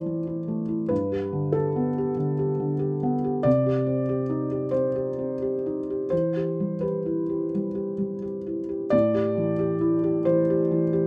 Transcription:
Already playing: A2 E3 A3 E4 C5 D5
0.06 E3
0.27 E4
0.48 A3
0.68 E4
0.89 G2 B4
1.12 G4
1.33 D3
1.53 G4 A4
1.76 B3
1.98 G4
2.17 D3
2.39 G4
2.60 D3
2.79 G4
3.03 B3
3.24 G4
3.43 C3 D5
3.66 G4
3.86 C4
4.09 G4
4.30 D#4
4.51 G4
4.71 C4 C5
4.96 G4
5.19 C4
5.42 G4
5.66 D#4
5.90 G4
6.10 E3 C5
6.36 G4
6.60 G3
6.81 G4 B4
7.06 E4
7.29 G4
7.54 G3
7.75 G4
7.98 G3
8.22 G4
8.46 E4
8.69 G4
8.90 A2 D5
9.14 G4
9.37 E3
9.59 G4
9.81 E4
10.03 G4
10.25 E3 C5
10.50 G4
10.71 E3
10.93 G4

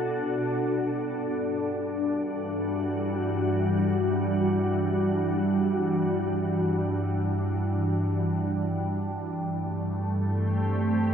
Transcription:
Already playing: B2 G3 D4 F#4 A4
1.12 G2
1.80 E3
1.88 F#4
2.11 G3
9.24 A3
10.03 C4 G4

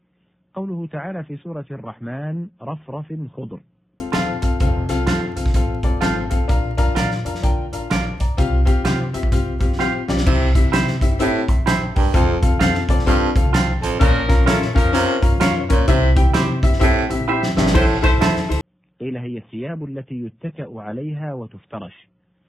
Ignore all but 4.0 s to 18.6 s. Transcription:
Already playing: E1
4.12 D#1 C4 F4 A4 C5 F5, snare, closed hi-hat
4.42 E1 C4 F4 A4 F5, kick, closed hi-hat
4.60 F1 C4 F4 A4 F5, kick, closed hi-hat
4.89 C2 C4 F4 A4 F5, snare, closed hi-hat
5.06 F2 C4 F4 A4 C5 F5, snare, closed hi-hat
5.36 C2 C4 F4 A4 F5, closed hi-hat
5.46 kick, snare
5.54 A1 C4 F4 A4 F5, kick, closed hi-hat
5.83 E1 C4 F4 A4 D5, kick, closed hi-hat
6.01 G#1 C4 F4 A4 C5 F5, snare, closed hi-hat
6.30 A1 C4 F4 A4 F5, kick, closed hi-hat
6.48 A#1 D4 F4 A#4 F5, kick, closed hi-hat
6.77 F2 D4 F4 A#4 F5, kick, snare, closed hi-hat
6.95 A#2 D4 F4 A#4 D5 F5, snare, closed hi-hat
7.11 snare
7.25 F2 D4 F4 A#4 F5, closed hi-hat
7.35 snare
7.42 D2 D4 F4 A#4 G5, kick, closed hi-hat
7.73 A1 D4 F4 A#4 F5, closed hi-hat
7.90 A#1 F4 A#4 C5 D5 F5 A5, snare, closed hi-hat
8.20 B1 D5 A#5, kick, closed hi-hat
8.37 C2 C4 F4 G4 F5, kick, closed hi-hat
8.65 C4 F4 G4 F5, kick, closed hi-hat
8.84 C3 C4 F4 G4 C5 F5, snare, closed hi-hat
9.13 G1 C4 F4 G4 E5, closed hi-hat
9.23 kick
9.32 C2 C4 F4 G4 F5, kick, closed hi-hat
9.59 G1 C4 F4 G4 F5, kick, closed hi-hat
9.79 A#1 C4 F4 G4 C5 F5, snare
10.08 B1 C4 F4 G4 D5, snare
10.17 snare
10.26 C2 C3 C4 E4 G4 E5, kick, crash
10.55 C4 E4 G4 E5, kick, closed hi-hat
10.64 C2
10.72 C3 C4 E4 G4 C5 E5, snare, closed hi-hat
10.87 snare
11.01 G1 C4 E4 G4 E5, kick, closed hi-hat
11.19 A2 C4 E4 G4 E5, closed hi-hat
11.48 A1 E5 C6, kick, closed hi-hat
11.58 A#1
11.66 E4 G4 C5 E5 A5, snare, closed hi-hat
11.96 E1 G2 A#4 G5, kick, open hi-hat
12.13 F1 F2 C4 F4 A4 F5, kick, closed hi-hat
12.42 C4 F4 A4 F5, kick, closed hi-hat
12.52 F1
12.59 F2 C4 F4 A4 C5 F5, snare, closed hi-hat
12.74 snare
12.88 C2 C4 F4 A4 D5, kick, closed hi-hat
12.99 snare
13.06 G2 C4 F4 A4 F5, kick, closed hi-hat
13.35 D2 C4 F4 A4 F5, kick, closed hi-hat
13.44 C2
13.53 F4 A4 C5 F5 G5, snare, closed hi-hat
13.82 A1 F2 C5 A5, closed hi-hat
13.99 A#1 A#2 F3 C#4 F4 A#4 F5, kick, closed hi-hat
14.28 C#4 F4 A#4 F5, kick, snare, closed hi-hat
14.38 A#1
14.46 A#2 A3 C#4 F4 A4 A#4 C#5 E5 F5, snare, closed hi-hat
14.62 snare
14.74 F2 F3 C#4 F4 A#4 F5, kick, closed hi-hat
14.93 C3 C#4 F4 A#4 F5, closed hi-hat
15.21 G2 C#4 F4 A#4 F5, kick, closed hi-hat
15.32 F2
15.40 C#4 F4 A#4 C5 C#5 F5, snare, closed hi-hat
15.69 B1 A#2 C#4 F4 A#4 C#5, kick, closed hi-hat
15.88 C2 C3 C4 E4 G4 E5, kick, closed hi-hat
16.16 C4 E4 G4 G5, kick, closed hi-hat
16.26 C2
16.34 C3 C4 E4 G4 C5 E5, snare, closed hi-hat
16.63 G1 C4 E4 G4 E5, kick, closed hi-hat
16.73 snare
16.79 A2 C4 E4 G4 E5, kick, closed hi-hat
17.09 A1 C4 E4 G4 E5, closed hi-hat
17.19 A#1
17.27 C4 E4 G4 C5 E5
17.43 snare
17.56 G#1 G2 C4 E4 G4 E5, snare
17.67 snare
17.73 A1 A2 A3 E4 A4 C5, kick, crash
18.02 A3 E4 A4 C5, kick, snare, ride
18.12 A1
18.20 E2 E4 A4 C5 E5, snare, ride
18.36 snare
18.49 D2 E4 A4 C5, ride

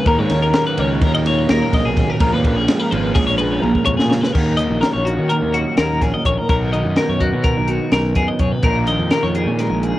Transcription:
Already playing: A#3 D#4
0.05 D#2 A#2 D#3 F#3 A#3 D#4 A#4, kick, ride
0.19 G#2 C#5
0.30 D#2 C#4, snare, ride
0.43 A#4
0.54 A#3, snare, ride
0.67 B4
0.78 C#2 D#2 A#2 D#3 F#3 A#3 C#4 D#4 C#5, ride
1.02 D#2 A#3 A#4, kick, ride
1.15 D#5
1.26 A#2 F4 C#5, snare, ride
1.49 D#2 A#3 A#4, snare, ride
1.73 A#1 C#4 D#5, kick, snare, ride
1.85 B1 G#4
1.97 D#2, kick, snare, ride
2.10 A#4
2.20 A#1 A#2 F3 A#3 C#4 F4 A#4, kick, ride
2.32 D#2 B4
2.44 A#1 A#3, kick, ride
2.56 C#4 G#4
2.68 G#3, snare, ride
2.80 A#4
2.91 G#1 A#2 F3 A#3 C#4 F4 B4, ride
3.15 A#1 G#3 G#4, kick, snare, ride
3.27 C#5
3.38 F2 G#4 B4, ride
3.62 A#1 A#2 A#4, high tom
3.75 kick
3.86 F2 B2 C#5, kick
3.97 A#2 G#4, snare
4.11 C#3, snare
4.21 B4, snare
4.33 D#2 A#2 D#3 F#3 A#3 A#4, kick, crash
4.37 D#4
4.57 D#3 D#5, closed hi-hat
4.70 A#1
4.81 C#4 A#4, snare, closed hi-hat
4.93 A#1 C#5
5.05 F#4, closed hi-hat
5.19 D#3
5.29 A#3 A#4, closed hi-hat
5.42 D#2
5.54 C#4 F#4, closed hi-hat
5.77 D#2 F#4 A#4, snare, closed hi-hat
6.01 A#1 C#4 G#4, kick, snare, closed hi-hat
6.14 D#5
6.25 A#1 D#2 C#5, kick, closed hi-hat
6.38 A#4
6.49 B1 B2 F#3 B3 D#4 F#4 A#4, kick, closed hi-hat
6.73 D#3 D#5, closed hi-hat
6.85 F#2
6.96 B3 A#4, snare, closed hi-hat
7.09 F#2 C#5
7.20 D#4 F#4, kick, closed hi-hat
7.33 B2
7.44 A#4, kick, closed hi-hat
7.57 B1
7.68 B3 F#4, closed hi-hat
7.92 B1 D#4 A#4, snare, closed hi-hat
8.15 F#2 B3 G#4, kick, closed hi-hat
8.28 D#5
8.39 F#2 B2 C#5, kick, closed hi-hat
8.52 B4
8.62 A#1 A#2 F3 A#3 D#4 F4 A#4, kick, closed hi-hat
8.87 D#3 D#5, closed hi-hat
8.99 F2
9.11 A#3 A#4, snare, closed hi-hat
9.23 F2 C#5
9.35 D#4 G#4, closed hi-hat
9.46 A#2
9.59 G#3 A#4, snare, closed hi-hat
9.70 A#1
9.83 A#3 G#4, closed hi-hat

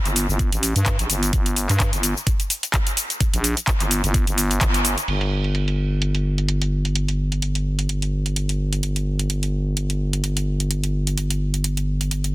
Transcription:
0.05 G1, clap, closed hi-hat, cabasa
0.16 open hi-hat, cabasa
0.29 G1, cabasa
0.39 kick, closed hi-hat, cabasa
0.52 A1, closed hi-hat, cabasa
0.63 open hi-hat, cabasa
0.76 G2, closed hi-hat, cabasa
0.86 kick, clap, closed hi-hat, cabasa
0.99 A#1, closed hi-hat, cabasa
1.10 G1, open hi-hat, cabasa
1.23 closed hi-hat, cabasa
1.33 G1, kick, closed hi-hat, cabasa
1.46 closed hi-hat, cabasa
1.56 open hi-hat, cabasa
1.69 G2, clap, closed hi-hat, cabasa
1.80 kick, clap, closed hi-hat, cabasa
1.93 G1, closed hi-hat, cabasa
2.03 open hi-hat, cabasa
2.17 cabasa
2.27 kick, closed hi-hat, cabasa
2.40 closed hi-hat, cabasa
2.50 open hi-hat, cabasa
2.63 closed hi-hat, cabasa
2.74 kick, clap, closed hi-hat, cabasa
2.87 closed hi-hat, cabasa
2.97 open hi-hat, cabasa
3.10 closed hi-hat, cabasa
3.20 kick, closed hi-hat, cabasa
3.33 A#1, closed hi-hat, cabasa
3.44 open hi-hat, cabasa
3.57 closed hi-hat, cabasa
3.67 kick, clap, closed hi-hat, cabasa
3.80 G1, clap, closed hi-hat, cabasa
3.91 open hi-hat, cabasa
4.04 G1, closed hi-hat, cabasa
4.14 kick, closed hi-hat, cabasa
4.27 G1, closed hi-hat, cabasa
4.38 open hi-hat, cabasa
4.51 closed hi-hat, cabasa
4.61 G1, kick, clap, closed hi-hat, cabasa
4.74 closed hi-hat, cabasa
4.85 open hi-hat, cabasa
4.98 closed hi-hat, cabasa
5.08 G1, closed hi-hat, crash
5.21 closed hi-hat
5.44 closed hi-hat
5.55 closed hi-hat
5.68 closed hi-hat
6.02 closed hi-hat
6.15 closed hi-hat
6.38 closed hi-hat
6.49 closed hi-hat
6.62 closed hi-hat
6.85 closed hi-hat
6.95 closed hi-hat
7.08 closed hi-hat
7.32 closed hi-hat
7.42 closed hi-hat
7.55 closed hi-hat
7.79 closed hi-hat
7.89 closed hi-hat
8.02 closed hi-hat
8.26 closed hi-hat
8.36 closed hi-hat
8.49 closed hi-hat
8.73 closed hi-hat
8.83 closed hi-hat
8.96 closed hi-hat
9.19 closed hi-hat
9.30 closed hi-hat
9.43 closed hi-hat
9.77 closed hi-hat
9.90 closed hi-hat
10.13 closed hi-hat
10.24 closed hi-hat
10.37 closed hi-hat
10.60 closed hi-hat
10.71 closed hi-hat
10.84 closed hi-hat
11.07 closed hi-hat
11.18 closed hi-hat
11.30 closed hi-hat
11.54 closed hi-hat
11.64 closed hi-hat
11.77 closed hi-hat
12.01 closed hi-hat
12.11 closed hi-hat
12.24 closed hi-hat

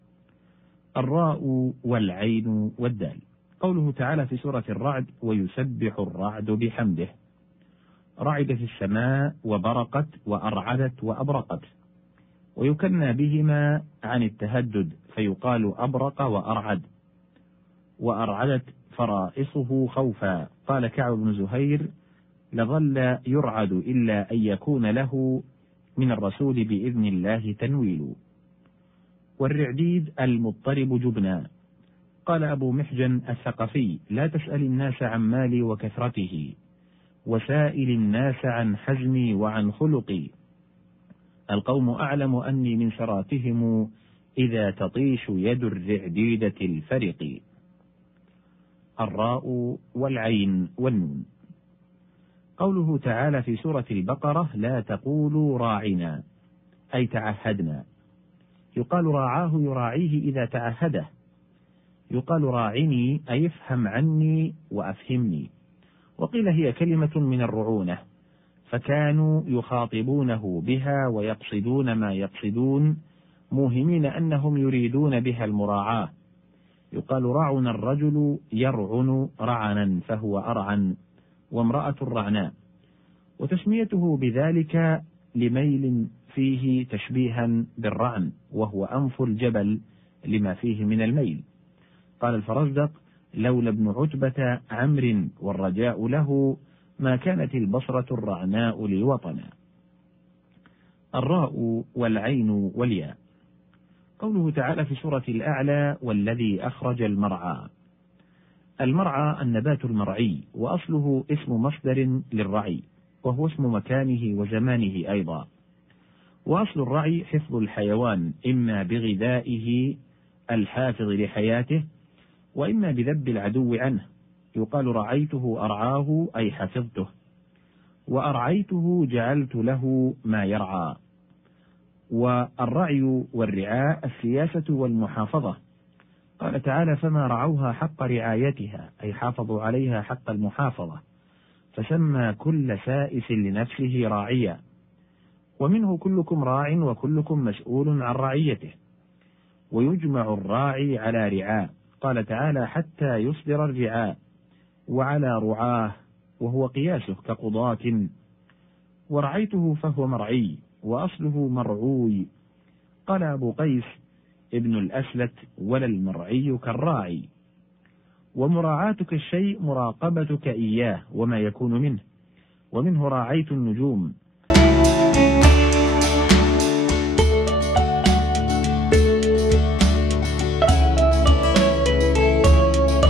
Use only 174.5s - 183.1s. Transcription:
Already playing: C#2 C#3 F#3 C#4 E4 F#4 A4 C#5 E5 A5
174.54 C#2 C#3 E3 A3 C#4 E4 F#4, kick, snare, clap, ride
174.84 ride, tambourine
174.99 clap, tambourine
175.13 C#2 A3 C#4 F#4, ride
175.41 D2 D3 F#3 A3 D4 F#4 A4 D5, kick, clap, ride, tambourine
175.73 ride
175.86 clap, tambourine
176.01 D3 A3 D4 F#4, ride, tambourine
176.30 D2 D3 A3 D4 F#4, snare, clap, ride
176.46 tambourine
176.60 clap, ride, tambourine
176.75 tambourine
176.88 D2 A3 D4 F#4, clap, ride
177.17 D2 D3 A3 D4 F#4 A4, kick, closed hi-hat, tambourine
177.31 A3 D4 F#4
177.47 F#4 D5, closed hi-hat
177.60 A3 D4 F#4, tambourine
177.75 D3 A3 D4 F#4 F#5, kick, closed hi-hat
178.04 D2 D3 A3 D4 F#4 F#5, snare, closed hi-hat, tambourine
178.19 A3 D4 F#4, tambourine
178.35 A2 A3, closed hi-hat
178.48 A3 D4 F#4, tambourine
178.63 D3 A3 D4 F#4, closed hi-hat
178.91 D2 D3 A3 D4 F#4 A4, kick, closed hi-hat, tambourine
179.05 A3 D4 F#4
179.23 F#4, closed hi-hat
179.35 A3 D4 F#4, tambourine
179.49 D3 A3 D4 F#4, kick, closed hi-hat
179.79 D2 D3 A3 D4 F#4, snare, closed hi-hat, tambourine
179.93 A3 D4 F#4, tambourine
180.11 A2 A3, closed hi-hat
180.22 A3 D4 F#4, tambourine
180.37 D3 A3 D4 F#4, closed hi-hat
180.62 E5
180.67 C#2 C#3 E3 A3 C#4 E4 F#5, kick, closed hi-hat, tambourine
180.82 A3 C#4 E4
180.97 C#4 E5, closed hi-hat
181.11 A3 C#4 E4, tambourine
181.26 E3 A3 C#4 D4 E4 D5, kick, closed hi-hat
181.43 E4
181.55 C#2 C#3 E3 A3 C#4 E4 C#5, snare, closed hi-hat, tambourine
181.71 A3 C#4 E4, tambourine
181.86 C#3 A3 B4, closed hi-hat
182.00 A3 C#4 E4, tambourine
182.15 E3 A3 C#4 E4 A4, closed hi-hat
182.44 C#2 C#3 E3 A3 C#4 E4 C#5, kick, closed hi-hat, tambourine
182.59 A3 C#4 E4
182.74 C#4, closed hi-hat
182.88 A3 C#4 E4, tambourine
183.03 E3 A3 C#4 E4 D5, kick, closed hi-hat

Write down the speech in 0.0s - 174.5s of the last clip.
الراء والعين والدال قوله تعالى في سورة الرعد ويسبح الرعد بحمده. رعدت السماء وبرقت وأرعدت وأبرقت. ويكنى بهما عن التهدد فيقال أبرق وأرعد. وأرعدت فرائصه خوفا. قال كعب بن زهير لظل يرعد إلا أن يكون له من الرسول بإذن الله تنويل. والرعديد المضطرب جبنا. قال أبو محجن الثقفي لا تسأل الناس عن مالي وكثرته. وسائل الناس عن حزمي وعن خلقي. القوم أعلم أني من شراتهم إذا تطيش يد الرعديدة الفرق. الراء والعين والنون. قوله تعالى في سورة البقرة لا تقولوا راعنا أي تعهدنا. يقال راعاه يراعيه إذا تعهده. يقال راعني أي افهم عني وأفهمني وقيل هي كلمة من الرعونة. فكانوا يخاطبونه بها ويقصدون ما يقصدون موهمين أنهم يريدون بها المراعاة. يقال رعن الرجل يرعن رعنا فهو أرعن وامرأة رعناء وتسميته بذلك لميل فيه تشبيها بالرعن وهو أنف الجبل لما فيه من الميل. قال الفرزدق لولا ابن عتبة عمرو والرجاء له ما كانت البصرة الرعناء لي وطنا الراء والعين والياء. قوله تعالى في سورة الأعلى والذي أخرج المرعى المرعى النبات المرعي وأصله اسم مصدر للرعي وهو اسم مكانه وزمانه أيضا. وأصل الرعي حفظ الحيوان إما بغذائه الحافظ لحياته وإما بذب العدو عنه. يقال رعيته أرعاه أي حفظته. وأرعيته جعلت له ما يرعى. والرعي والرعاء السياسة والمحافظة. قال تعالى فما رعوها حق رعايتها أي حافظوا عليها حق المحافظة. فسمى كل سائس لنفسه راعيا. ومنه كلكم راع وكلكم مسؤول عن رعيته. ويجمع الراعي على رعاء. قال تعالى حتى يصدر الرعاء. وعلى رعاه وهو قياسه كقضاة. ورعيته فهو مرعي وأصله مرعوي. قال أبو قيس ابن الأسلت ولا المرعي كالراعي. ومراعاتك الشيء مراقبتك إياه وما يكون منه ومنه راعيت النجوم.